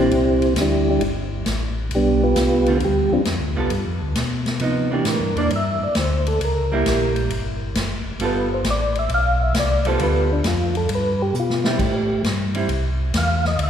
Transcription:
Already playing: A#1
0.00 E3 A#3 C4 D4 E4 G4 C5
0.11 C2, ride
0.42 ride
0.56 D2, snare, hi-hat pedal, ride
0.61 G3 D4 E4 G4
0.90 G3 D4 E4 G4
1.00 G1, ride
1.45 A1, snare, hi-hat pedal, ride
1.91 B1, ride
1.95 G3 B3 D4 G4
2.23 B3 F4 G4 B4
2.36 C2, snare, hi-hat pedal, ride
2.66 D3 A3 C4 F4, ride
2.80 D2, ride
2.85 G3 G4
3.11 D2 F3 C4 D4 F4
3.25 F2, snare, hi-hat pedal, ride
3.40 D2
3.56 C2 G3 B3 F4 A4
3.70 G2, ride
3.86 F2
4.02 D2
4.15 B2, snare, hi-hat pedal, ride
4.46 snare, ride
4.59 C3 F3 B3 D#4, ride
4.91 E3 A#3 D4 G4
5.05 A2, snare, hi-hat pedal, ride
5.10 A#4
5.20 G2
5.36 E2 E3 A#3 D4 D5, ride
5.50 G2, ride
5.56 E5
5.81 G2 D5
5.95 D2, snare, hi-hat pedal, ride
5.99 C5
6.26 A4, ride
6.40 C#2 A#4, ride
6.72 G3 A#3 E4
6.85 A#1, snare, hi-hat pedal, ride
7.16 ride
7.30 G1, ride
7.75 F#1, snare, hi-hat pedal, ride
8.05 F#1
8.19 G1 G3 B3 F4 A4, ride
8.25 B4
8.54 C5
8.64 A1, snare, hi-hat pedal, ride
8.70 D5
8.95 E5, ride
9.09 B1, ride
9.14 F5
9.43 E5
9.54 C2, snare, hi-hat pedal, ride
9.59 D5
9.85 G3 B3 F4 A4 C5, ride
9.99 D2 G3 B3 F4 A4, ride
10.03 B4
10.33 D4
10.44 F2 F4, snare, hi-hat pedal, ride
10.75 A4, ride
10.89 G2, ride
10.95 B4
11.22 G4
11.34 B2, hi-hat pedal
11.40 F4
11.50 snare
11.64 G3 C4 E4 G4, snare
11.79 A2, kick, crash
12.24 G2, snare, hi-hat pedal, ride
12.54 G3 C4 E4, ride
12.69 C2, ride
13.14 E2 F5, snare, hi-hat pedal, ride
13.45 D#5, snare
13.58 D2, ride
13.63 E5

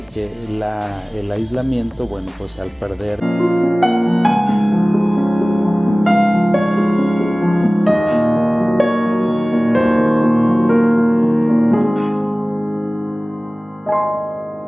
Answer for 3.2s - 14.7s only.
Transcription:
Already playing: A#2 F3 A#3 C#4 F4 D#5 F5
3.39 F4
3.63 C#4
3.82 A#3 F#5
4.05 F3
4.25 C#2 G#5
4.48 G#2
4.72 F3
4.94 G#3
5.17 C#4
5.41 G#3
5.63 F3
5.88 G#2
6.06 C#2 F5
6.33 F3
6.54 G#2 C#5
6.77 G#3
6.98 C#4
7.20 G#3
7.42 F3
7.64 G#2
7.86 D#2 D#5
8.11 A#2
8.36 D#3
8.59 F#3
8.80 A#3 C#5
9.05 F#3
9.28 D#3
9.53 A#2
9.75 D#2 C5
9.98 D#3
10.22 A#2
10.47 F#3
10.69 A#3 A#4
10.96 F#3
11.22 D#3
11.49 A#2
11.71 G#2 D#3 G#3 C4 G#4
13.86 D#5 G#5
13.92 C6

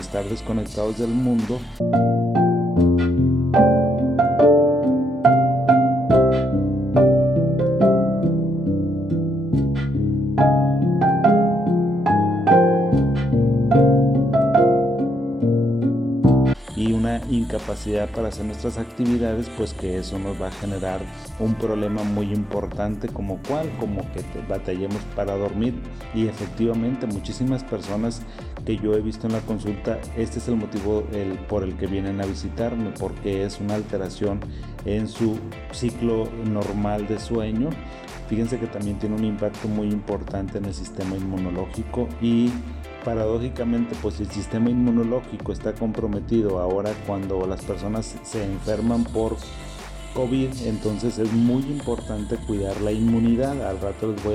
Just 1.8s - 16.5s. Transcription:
Already playing: A#2 F3 D4 F4 A#4 D5
1.93 A#2 F5
2.35 F3 G5
2.76 F2
3.17 C3
3.54 C5 D5 G5
3.58 A3
3.98 C4
4.19 F5
4.39 D4 A4 D5
4.83 C4
5.25 C3 F5
5.67 C4 F5
6.09 C2 G4 C5 E5
6.52 G2
6.94 C3 G4 D5
7.36 E3
7.59 C5
7.80 G3 G4 C5 E5
8.23 E3
8.66 G2
9.11 E3
9.53 C#2
9.95 G#2
10.38 C#3 D#5 F5 G#5
10.82 F3
11.01 G5
11.24 G#3 G#4 F5
11.66 F3
12.06 G#2 G#5
12.47 F3 A#4 G5
12.51 C5
12.92 C#2
13.32 A#2
13.71 C#3 A#4 F5
13.75 C5
14.15 C#4
14.33 E5
14.54 F4 A#4 C5 F5
14.99 C#4
15.42 A#2
15.82 C#4
16.24 C2

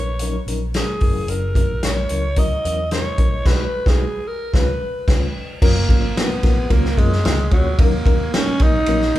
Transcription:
Already playing: A#1 C#5
0.19 F#3 C#4 D#4 A#4, closed hi-hat
0.47 A#1 F#3 C#4 D#4 A#4, closed hi-hat
0.74 F#3 C#4 D#4 G#4 A#4, snare, closed hi-hat
1.00 F#1 F#3 C#4 E4 A#4, kick, open hi-hat
1.15 F1
1.28 F#1 A#4, closed hi-hat
1.55 F#3 C#4 E4 A#4, kick, closed hi-hat
1.69 A#1
1.83 A#1 F#3 C#4 E4 A#4 C#5, snare, closed hi-hat
2.09 C#2 F#3 C#4 E4 A#4, closed hi-hat
2.36 F#3 C#4 E4 A#4 D#5, kick, closed hi-hat
2.65 E2 F#3 C#4 E4 A#4, closed hi-hat
2.91 F#3 C#4 E4 A#4 C#5, snare, closed hi-hat
3.18 A#1 F#3 C#4 E4 A#4, kick, closed hi-hat
3.45 B1 G#3 D#4 F#4 B4, kick, snare, crash
3.86 B1 G#3 D#4 F#4 G#4 B4, kick, snare
4.28 A#4
4.53 C#2 G#3 C#4 F4 B4, kick, snare
5.08 C#2 G#3 C#4 F4 B4, kick, snare, crash
5.62 F#1 F#3 A#3 C#4 F4 A#4, kick, crash
5.89 G#1 F#3 A#3 C#4 F4 A#4, kick, ride
6.17 F#3 A#3 B3 C#4 F4 A#4, snare, ride
6.30 muted fingered electric bass stroke
6.43 A#1 F#3 A#3 C#4 F4 A#4, kick, snare, ride
6.70 C#2 F#3 A#3 C#4 F4 A#4, kick, ride
6.85 snare
6.97 F#2 F#3 G#3 A#3 C#4 F4 A#4, kick, ride
7.12 snare
7.25 C#2 F#3 A#3 C#4 F4 A#4, snare, ride
7.51 D2 F#3 A#3 C#4 F4 C#5, kick, ride
7.79 D#2 F#3 A#3 C#4 D#4 A#4, kick, ride
8.06 D#2 F#3 A#3 C#4 D#4 A#4, kick, ride
8.34 F#3 A#3 C#4 D#4 A#4, snare, ride
8.47 muted fingered electric bass stroke
8.60 A#1 F#3 A#3 C#4 D#4 A#4, kick, ride
8.86 A#1 F#3 A#3 C#4 D#4 A#4, ride
9.02 snare
9.15 D#3

